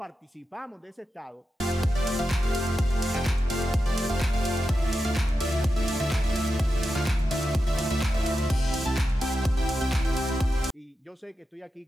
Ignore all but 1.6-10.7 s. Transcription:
Already playing: A3 F4 G4 C5
1.60 F1 A3 F4 G4 C5 F5
1.71 closed hi-hat
1.83 kick, closed hi-hat, ride
1.95 F1 A3 F4 G4 C5 D5, closed hi-hat
2.07 open hi-hat, ride
2.19 F1 A3 F4 G4 C5 F5
2.31 kick, clap, closed hi-hat, ride
2.43 F1 A3 F4 G4 C5 F5, closed hi-hat
2.55 open hi-hat, ride
2.67 closed hi-hat
2.79 F4 G4 C5 D5 F5, kick, closed hi-hat, ride
2.90 closed hi-hat
3.02 open hi-hat, ride
3.14 F1 A3 F4 G4 C5 G5, clap, closed hi-hat
3.26 kick, clap, closed hi-hat, ride
3.38 closed hi-hat
3.50 F1 A3 F4 G4 C5 F5, open hi-hat, ride
3.62 closed hi-hat
3.74 kick, closed hi-hat, ride
3.86 F1 A3 F4 G4 C5 D5, closed hi-hat
3.98 open hi-hat, ride
4.09 F1 A3 F4 G4 C5 F5, closed hi-hat
4.21 kick, clap, closed hi-hat, ride
4.33 F1 A3 F4 G4 C5 F5, closed hi-hat
4.45 open hi-hat, ride
4.57 closed hi-hat
4.69 D2 F3 A3 E4 F4 D5 E5, kick, closed hi-hat, ride
4.93 open hi-hat, ride
5.05 D2 A3 E4 F4 D5 F5, closed hi-hat
5.17 kick, clap, closed hi-hat, ride
5.29 closed hi-hat
5.40 D2 A3 E4 F4 D5 E5, open hi-hat, ride
5.52 closed hi-hat
5.64 kick, closed hi-hat, ride
5.76 D2 A3 E4 F4 D5 E5, closed hi-hat
5.88 open hi-hat, ride
6.00 D2 A3 E4 F4 D5 E5, closed hi-hat
6.12 kick, clap, closed hi-hat, ride
6.24 D2 A3 E4 F4 D5 E5, closed hi-hat
6.36 open hi-hat, ride
6.48 closed hi-hat
6.59 A3 E4 F4 D5 E5, kick, closed hi-hat, ride
6.71 closed hi-hat
6.83 open hi-hat, ride
6.95 D2 A3 E4 F4 D5 F5, clap, closed hi-hat
7.07 kick, clap, closed hi-hat, ride
7.19 closed hi-hat
7.31 D2 A3 E4 F4 D5 E5, open hi-hat, ride
7.43 closed hi-hat
7.55 kick, closed hi-hat, ride, swell
7.67 D2 A3 E4 F4 D5 E5, closed hi-hat
7.79 open hi-hat, ride
7.90 D2 A3 E4 F4 D5 E5, closed hi-hat
8.02 kick, clap, closed hi-hat, ride
8.14 D2 A3 E4 F4 D5 E5, closed hi-hat
8.26 open hi-hat, ride
8.38 closed hi-hat
8.50 G3 C4 E4 G4 C5 E5 G5, kick, closed hi-hat, crash, ride
8.74 open hi-hat, ride
8.86 C2 C4 E4 G4 E5 A5, closed hi-hat
8.98 kick, clap, closed hi-hat, ride
9.10 closed hi-hat
9.21 C2 C4 E4 G4 E5 G5, open hi-hat, ride
9.33 closed hi-hat
9.45 kick, closed hi-hat, ride
9.57 C2 C4 E4 G4 E5 G5, closed hi-hat
9.69 open hi-hat, ride
9.81 C2 C4 E4 G4 E5 G5, closed hi-hat
9.93 kick, clap, closed hi-hat, ride
10.05 C2 C4 E4 G4 E5 G5, closed hi-hat
10.17 open hi-hat, ride
10.29 closed hi-hat
10.40 C4 E4 G4 E5 G5, kick, closed hi-hat, ride
10.52 closed hi-hat
10.64 open hi-hat, ride

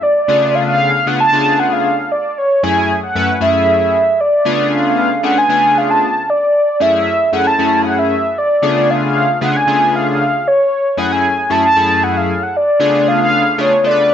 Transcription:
0.03 D5
0.28 C#3 A3 B3 D4 F4 G#4
0.55 F5
0.68 F5
1.06 C#3 A3 B3 D4 F4 G#4 F#5
1.20 A5
1.32 C#3 A3 B3 D4 F4 G#4
1.59 F#5
1.73 F5
2.12 D5
2.38 C#5
2.63 F#2 A3 C#4 E4 G#4 G#5
3.03 F#5
3.15 F#2 A3 C#4 E4 B4
3.40 F#2 A3 C#4 E4 G#4 E5
4.21 D5
4.45 C#3 A3 B3 D4 F4 G#4
4.73 F5
4.86 F5
5.23 C#3 A3 B3 D4 F4 G#4 F#5
5.38 G#5
5.49 C#3 A3 B3 D4 F4 G#4
5.78 F5
5.90 A5
6.30 D5
6.80 F#2 A3 C#4 E4 G#4 E5
6.95 E5
7.32 F#2 A3 C#4 E4 G#4 F#5
7.47 A5
7.59 F#2 A3 C#4 E4 G#4
7.82 F5 F#5
7.99 E5
8.38 D5
8.62 C#3 A3 B3 D4 F4 G#4
8.90 F5
9.04 F5
9.41 C#3 A3 B3 D4 F4 G#4 F#5
9.57 G#5
9.67 C#3 A3 B3 D4 F4 G#4
9.96 F5
10.08 F5
10.48 C#5
10.97 F#2 A3 C#4 E4 G#4 F#5
11.12 G#5
11.50 F#2 A3 C#4 E4 G#4 A5
11.65 A5
11.76 F#2 A3 C#4 E4 G#4
12.04 F#5
12.17 F5
12.43 F#5
12.57 D5
12.80 C#3 A3 B3 D4 F4 G#4
13.08 F5
13.22 F5
13.58 C#3 A3 B3 D4 F4 G#4 C#5
13.84 C#3 A3 B3 D4 F4 A4 D5
13.91 B4

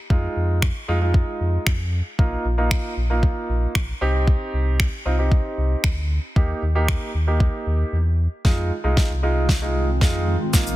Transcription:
0.10 F2 G#3 D#4 F4, kick
0.36 F2
0.62 finger snap, kick
0.88 F2 G#3 D#4 F4
1.01 G#3 D#4 F4
1.14 kick
1.41 F2
1.67 F2, finger snap, kick
2.19 A#1 A#3 D#4 F4, kick
2.45 A#1
2.58 A#3 D#4 F4
2.71 finger snap, kick
2.97 A#1
3.10 A#3 D#4 F4
3.23 kick
3.49 A#1
3.75 A#1, finger snap, kick
4.01 C2 C4 D#4 G4
4.27 kick
4.53 C2
4.80 finger snap, kick
5.05 C2 C4 D#4 F4
5.18 C4 D#4 G4
5.32 kick
5.58 C2
5.84 D2, finger snap, kick
6.36 D#2 A#3 D#4 G4, kick
6.62 D#2
6.75 A#3 D#4 G4
6.88 finger snap, kick
7.14 D#2
7.27 A#3 D#4 G4
7.40 kick
7.66 D#2
7.93 E2
8.45 F2 D#3 G#3 C4 D#4 F4, kick, snare
8.84 C2 G#3 D#4 F4
8.97 kick, snare
9.10 C2
9.23 G#3 D#4 F4
9.49 kick, snare
9.62 G#3 D#4 F4
10.01 F2 G#3 D#4 F4, kick, snare
10.53 A#1 A#3 D#4 F4, kick, snare, shaker
10.67 shaker

